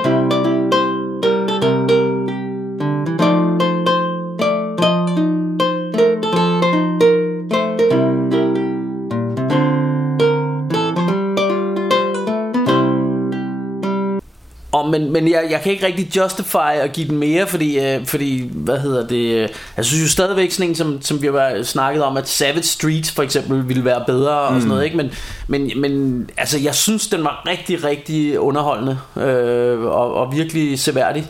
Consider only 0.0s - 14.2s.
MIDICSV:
0, 0, Header, 1, 2, 480
1, 0, Start_track
1, 0, Tempo, 394477
1, 47, Time_signature, 4, 2, 24, 8
1, 17271, End_track
2, 0, Start_track
2, 0, Title_t, "Hollow-body jazz guitar"
2, 0, Program_c, 0, 26
2, 0, Note_on_c, 0, 72, 78
2, 49, Note_on_c, 0, 48, 70
2, 57, Note_on_c, 0, 55, 44
2, 67, Note_on_c, 0, 64, 43
2, 73, Note_on_c, 0, 67, 44
2, 369, Note_off_c, 0, 72, 0
2, 374, Note_on_c, 0, 74, 86
2, 534, Note_off_c, 0, 64, 0
2, 539, Note_off_c, 0, 67, 0
2, 539, Note_on_c, 0, 64, 42
2, 544, Note_on_c, 0, 67, 40
2, 849, Note_off_c, 0, 74, 0
2, 875, Note_on_c, 0, 72, 87
2, 1480, Note_off_c, 0, 55, 0
2, 1490, Note_off_c, 0, 72, 0
2, 1493, Note_on_c, 0, 55, 60
2, 1495, Note_on_c, 0, 70, 75
2, 1798, Note_off_c, 0, 70, 0
2, 1803, Note_on_c, 0, 69, 73
2, 1898, Note_off_c, 0, 69, 0
2, 1939, Note_off_c, 0, 48, 0
2, 1945, Note_off_c, 0, 64, 0
2, 1948, Note_off_c, 0, 67, 0
2, 1966, Note_on_c, 0, 48, 67
2, 1973, Note_on_c, 0, 70, 82
2, 2283, Note_off_c, 0, 70, 0
2, 2296, Note_on_c, 0, 70, 85
2, 2774, Note_on_c, 0, 67, 43
2, 3411, Note_on_c, 0, 50, 51
2, 3722, Note_off_c, 0, 50, 0
2, 3727, Note_on_c, 0, 52, 52
2, 3876, Note_off_c, 0, 52, 0
2, 3881, Note_on_c, 0, 53, 65
2, 3882, Note_off_c, 0, 48, 0
2, 3883, Note_off_c, 0, 55, 0
2, 3883, Note_off_c, 0, 67, 0
2, 3888, Note_on_c, 0, 57, 40
2, 3896, Note_on_c, 0, 63, 46
2, 3903, Note_on_c, 0, 65, 43
2, 3906, Note_off_c, 0, 70, 0
2, 3919, Note_on_c, 0, 74, 85
2, 4376, Note_off_c, 0, 74, 0
2, 4380, Note_on_c, 0, 72, 83
2, 4688, Note_off_c, 0, 72, 0
2, 4702, Note_on_c, 0, 72, 90
2, 5339, Note_off_c, 0, 57, 0
2, 5343, Note_on_c, 0, 57, 51
2, 5345, Note_off_c, 0, 72, 0
2, 5371, Note_on_c, 0, 74, 91
2, 5812, Note_off_c, 0, 53, 0
2, 5817, Note_on_c, 0, 53, 62
2, 5833, Note_off_c, 0, 74, 0
2, 5854, Note_off_c, 0, 63, 0
2, 5867, Note_on_c, 0, 75, 109
2, 5903, Note_off_c, 0, 57, 0
2, 5903, Note_off_c, 0, 65, 0
2, 6171, Note_off_c, 0, 75, 0
2, 6171, Note_on_c, 0, 74, 96
2, 6286, Note_on_c, 0, 63, 45
2, 6784, Note_off_c, 0, 74, 0
2, 6811, Note_on_c, 0, 72, 91
2, 7225, Note_on_c, 0, 57, 57
2, 7279, Note_on_c, 0, 70, 93
2, 7454, Note_off_c, 0, 70, 0
2, 7573, Note_off_c, 0, 72, 0
2, 7579, Note_on_c, 0, 69, 74
2, 7682, Note_off_c, 0, 53, 0
2, 7685, Note_off_c, 0, 57, 0
2, 7689, Note_off_c, 0, 63, 0
2, 7696, Note_on_c, 0, 53, 61
2, 7725, Note_off_c, 0, 69, 0
2, 7741, Note_on_c, 0, 69, 92
2, 8042, Note_off_c, 0, 69, 0
2, 8058, Note_on_c, 0, 72, 87
2, 8187, Note_on_c, 0, 63, 44
2, 8525, Note_on_c, 0, 70, 86
2, 8990, Note_off_c, 0, 70, 0
2, 8995, Note_off_c, 0, 72, 0
2, 9136, Note_on_c, 0, 57, 58
2, 9167, Note_on_c, 0, 72, 82
2, 9478, Note_on_c, 0, 70, 74
2, 9600, Note_off_c, 0, 53, 0
2, 9604, Note_off_c, 0, 57, 0
2, 9607, Note_off_c, 0, 63, 0
2, 9617, Note_on_c, 0, 48, 69
2, 9626, Note_on_c, 0, 55, 42
2, 9639, Note_off_c, 0, 72, 0
2, 9643, Note_on_c, 0, 64, 39
2, 10102, Note_off_c, 0, 64, 0
2, 10115, Note_off_c, 0, 70, 0
2, 10116, Note_on_c, 0, 64, 42
2, 10130, Note_on_c, 0, 67, 42
2, 10144, Note_on_c, 0, 70, 39
2, 10394, Note_off_c, 0, 67, 0
2, 10408, Note_on_c, 0, 67, 43
2, 11075, Note_off_c, 0, 48, 0
2, 11081, Note_on_c, 0, 46, 50
2, 11396, Note_off_c, 0, 46, 0
2, 11400, Note_on_c, 0, 48, 54
2, 11540, Note_off_c, 0, 67, 0
2, 11554, Note_off_c, 0, 64, 0
2, 11557, Note_on_c, 0, 50, 62
2, 11567, Note_off_c, 0, 48, 0
2, 11568, Note_off_c, 0, 55, 0
2, 11568, Note_off_c, 0, 70, 0
2, 11571, Note_on_c, 0, 60, 45
2, 11582, Note_on_c, 0, 65, 33
2, 11593, Note_on_c, 0, 72, 43
2, 12388, Note_off_c, 0, 72, 0
2, 12406, Note_on_c, 0, 70, 87
2, 12877, Note_off_c, 0, 70, 0
2, 13018, Note_off_c, 0, 50, 0
2, 13024, Note_on_c, 0, 52, 50
2, 13066, Note_on_c, 0, 69, 83
2, 13245, Note_off_c, 0, 69, 0
2, 13334, Note_off_c, 0, 52, 0
2, 13339, Note_on_c, 0, 53, 58
2, 13361, Note_on_c, 0, 72, 99
2, 13483, Note_on_c, 0, 55, 66
2, 13489, Note_off_c, 0, 65, 0
2, 13503, Note_off_c, 0, 53, 0
2, 13508, Note_off_c, 0, 60, 0
2, 13833, Note_off_c, 0, 72, 0
2, 13838, Note_on_c, 0, 74, 104
2, 13987, Note_on_c, 0, 65, 45
2, 14299, Note_off_c, 0, 65, 0
2, 14314, Note_on_c, 0, 65, 45
2, 14474, Note_off_c, 0, 74, 0
2, 14488, Note_on_c, 0, 72, 106
2, 14775, Note_off_c, 0, 72, 0
2, 14775, Note_on_c, 0, 71, 93
2, 14926, Note_off_c, 0, 55, 0
2, 14931, Note_on_c, 0, 57, 57
2, 15255, Note_off_c, 0, 57, 0
2, 15262, Note_on_c, 0, 59, 64
2, 15406, Note_off_c, 0, 65, 0
2, 15407, Note_on_c, 0, 48, 66
2, 15417, Note_off_c, 0, 59, 0
2, 15419, Note_off_c, 0, 71, 0
2, 15422, Note_on_c, 0, 55, 47
2, 15430, Note_on_c, 0, 64, 46
2, 15435, Note_on_c, 0, 72, 76
2, 15440, Note_on_c, 0, 67, 49
2, 16206, Note_off_c, 0, 67, 0
2, 16211, Note_on_c, 0, 67, 43
2, 16826, Note_off_c, 0, 55, 0
2, 16831, Note_on_c, 0, 55, 57
2, 17271, Note_off_c, 0, 48, 0
2, 17271, Note_off_c, 0, 55, 0
2, 17271, Note_off_c, 0, 64, 0
2, 17271, Note_off_c, 0, 67, 0
2, 17271, Note_off_c, 0, 72, 0
2, 17271, End_track
0, 0, End_of_file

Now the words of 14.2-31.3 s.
og, men men jeg, jeg kan ikke rigtig justify at give den mere, fordi, øh, fordi hvad hedder det, øh, jeg synes jo stadigvæk sådan en, som, som vi har snakket om, at Savage Street for eksempel ville være bedre og sådan noget, ikke? Men, men, men altså, jeg synes, den var rigtig, rigtig underholdende øh, og, og virkelig seværdig,